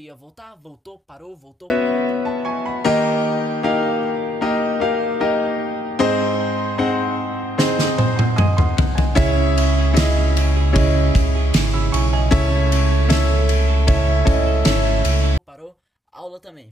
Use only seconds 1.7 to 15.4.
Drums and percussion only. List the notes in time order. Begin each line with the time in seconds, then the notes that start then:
7.59 snare
7.79 snare
7.98 high tom
8.19 high tom
8.38 mid tom
8.58 mid tom
8.78 floor tom
8.98 floor tom
9.17 kick, ride
9.58 ride
9.96 snare, ride
10.37 ride
10.76 kick, ride
11.15 kick, ride
11.54 snare, ride
11.94 ride
12.32 kick, ride
12.72 ride
13.10 snare, ride
13.49 ride
13.88 kick, ride
14.27 kick, ride
14.65 snare, ride
15.05 ride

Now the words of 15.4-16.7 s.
parou. Aula também.